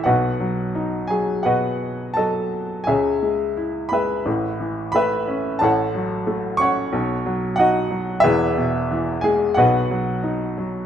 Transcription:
X:1
M:4/4
L:1/8
Q:1/4=89
K:Bmix
V:1 name="Upright piano"
[FBdf]3 [Gg] [FBdf]2 [Ada]2 | [Gceg]3 [Beb]3 [Beb]2 | [Acfa]3 [cfc']3 [Fdf]2 | [EGBe]3 [Gg] [FBdf]4 |]
V:2 name="Upright piano" clef=bass
[B,,,B,,] F, D F, B,,2 F,2 | [C,,C,] G, E G, [A,,,A,,] E, A, C | [A,,,A,,] F, A, C [B,,,B,,] F, D F, | [E,,,E,,] B,, E, G, [B,,,B,,] F, D F, |]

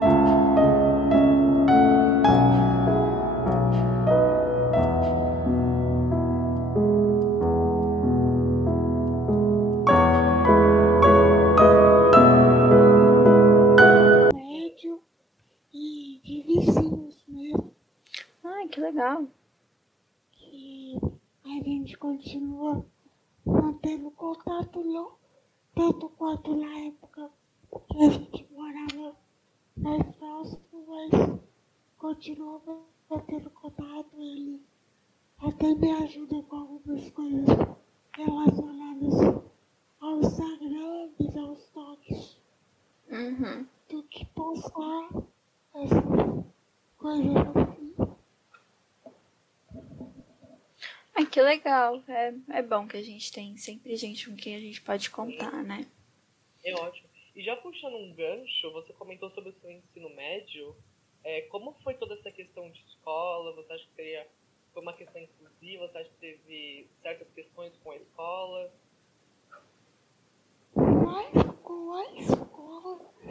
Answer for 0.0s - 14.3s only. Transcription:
X:1
M:4/4
L:1/8
Q:1/4=52
K:E
V:1 name="Grand piano"
e d e f g3 d | e6- e z | [cc'] [Bb] [cc'] [dd'] [ee']3 [ff'] |]
V:2 name="Grand piano"
C,, C, C A, B,,, [EG] B,,, [DB] | E,, B,, E G, E,, B,, E G, | E,, [G,E] [G,EB] [G,EB] B,, [G,EB] [G,EB] [G,EB] |]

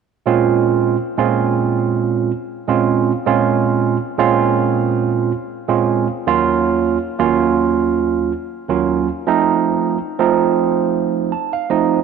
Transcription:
X:1
M:4/4
L:1/16
Q:"Swing 16ths" 1/4=80
K:Bbm
V:1 name="Tine electric piano"
z [B,,A,CDF]4 z [B,,A,CDF]6 z2 [B,,A,CDF]2 | z [B,,A,CDF]4 z [B,,A,CDF]6 z2 [B,,A,CDF]2 | z [E,,G,B,DF]4 z [E,,G,B,DF]6 z2 [E,,G,B,DF]2 | z [F,=A,CE]4 z [F,A,CE]6 =a f [F,A,CEe]2 |]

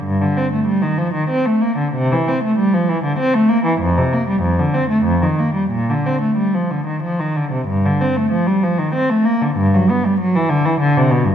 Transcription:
X:1
M:3/4
L:1/16
Q:1/4=95
K:Bb
V:1 name="Cello" clef=bass
G,, D, C A, G, E, F, E, C A, B, D, | C, =E, C A, G, F, E, D, C A, B, E, | F,, C, B, G, F,, D, C A, F,, E, B, G, | B,, D, C A, G, F, D, E, F, E, D, C, |
[K:Cdor] G,, D, C A, F, G, F, E, C A, B, D, | G,, ^F, =B, G, F, =E, D, E, D, C, =B,, G,, |]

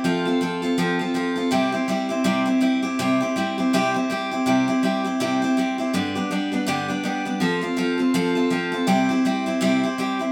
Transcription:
X:1
M:4/4
L:1/8
Q:"Swing" 1/4=163
K:C
V:1 name="Steel-string acoustic guitar"
[F,CFA] [CFA] [F,CFA] [CFA] [F,CFA] [CFA] [F,CFA] [CFA] | [C,G,CEG] [CEG] [G,CEG] [CEG] [C,G,CEG] [CEG] [G,CEG] [CEG] | [C,G,CEG] [CEG] [G,CEG] [CEG] [C,G,CEG] [CEG] [G,CEG] [CEG] | [C,G,CEG] [CEG] [G,CEG] [CEG] [C,G,CEG] [CEG] [G,CEG] [CEG] |
[G,,D,G,B,DG] [G,B,DG] [G,B,DG] [G,B,DG] [G,,D,G,B,DG] [G,B,DG] [G,B,DG] [G,B,DG] | [F,CFA] [CFA] [F,CFA] [CFA] [F,CFA] [CFA] [F,CFA] [CFA] | [C,G,CEG] [CEG] [G,CEG] [CEG] [C,G,CEG] [CEG] [G,CEG] [CEG] |]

